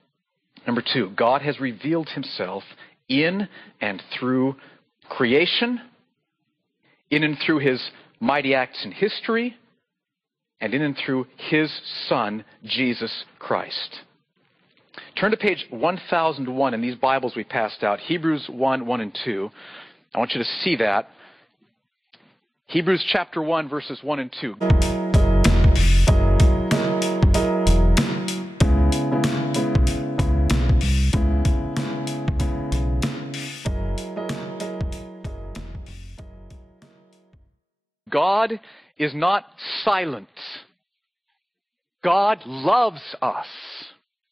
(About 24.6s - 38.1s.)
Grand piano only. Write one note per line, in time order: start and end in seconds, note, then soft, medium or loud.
24.60 25.09 F#3 medium
24.60 25.09 E4 medium
24.60 25.09 G#4 medium
24.60 25.09 A#4 medium
24.60 25.09 D#5 loud
25.14 25.73 F#3 medium
25.14 25.73 E4 medium
25.14 25.73 G#4 medium
25.14 25.73 A#4 medium
25.14 25.73 D#5 loud
26.07 26.67 F#3 loud
26.07 26.67 E4 medium
26.07 26.67 G#4 medium
26.07 26.67 A#4 medium
26.07 26.67 D#5 loud
26.71 27.30 F#3 medium
26.71 27.30 E4 medium
26.71 27.31 G#4 medium
26.71 27.31 A#4 medium
26.71 27.31 D#5 loud
27.34 28.37 F#3 medium
27.34 28.37 E4 medium
27.34 28.38 G#4 medium
27.34 28.38 A#4 medium
27.34 28.38 D#5 loud
28.60 29.07 C#3 medium
28.60 29.07 G#3 medium
28.60 29.07 B3 medium
28.60 29.07 E4 loud
29.11 29.52 C#3 medium
29.11 29.53 G#3 medium
29.11 29.53 B3 medium
29.11 29.53 E4 loud
29.55 30.15 C#3 medium
29.55 30.15 G#3 medium
29.55 30.15 B3 medium
29.55 30.15 E4 loud
30.18 30.77 C#3 medium
30.18 30.78 G#3 medium
30.18 30.78 B3 medium
30.18 30.78 E4 medium
31.13 31.72 C#3 medium
31.13 31.73 G#3 medium
31.13 31.73 B3 medium
31.13 31.73 E4 loud
31.76 32.36 C#3 medium
31.76 32.36 G#3 medium
31.76 32.36 B3 medium
31.76 32.36 E4 loud
32.39 33.43 C#3 medium
32.39 33.43 G#3 medium
32.39 33.43 B3 medium
32.39 33.43 E4 loud
33.65 34.12 F#3 medium
33.65 34.12 E4 medium
33.65 34.12 G#4 medium
33.65 34.12 A#4 medium
33.65 34.12 D#5 loud
34.16 34.57 F#3 medium
34.16 34.58 E4 medium
34.16 34.58 G#4 medium
34.16 34.58 A#4 medium
34.16 34.58 D#5 loud
34.60 35.19 F#3 medium
34.60 35.20 E4 medium
34.60 35.20 G#4 medium
34.60 35.20 A#4 medium
34.60 35.20 D#5 medium
35.25 35.83 F#3 medium
35.25 35.84 E4 medium
35.25 35.84 G#4 medium
35.25 35.84 A#4 medium
35.25 35.84 D#5 loud
36.17 36.77 F#3 medium
36.17 36.77 E4 medium
36.17 36.78 G#4 medium
36.17 36.78 A#4 medium
36.17 36.78 D#5 loud
36.81 37.41 F#3 medium
36.81 37.41 E4 medium
36.81 37.41 G#4 medium
36.81 37.41 A#4 medium
36.81 37.41 D#5 loud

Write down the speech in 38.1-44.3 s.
God is not silent. God loves us.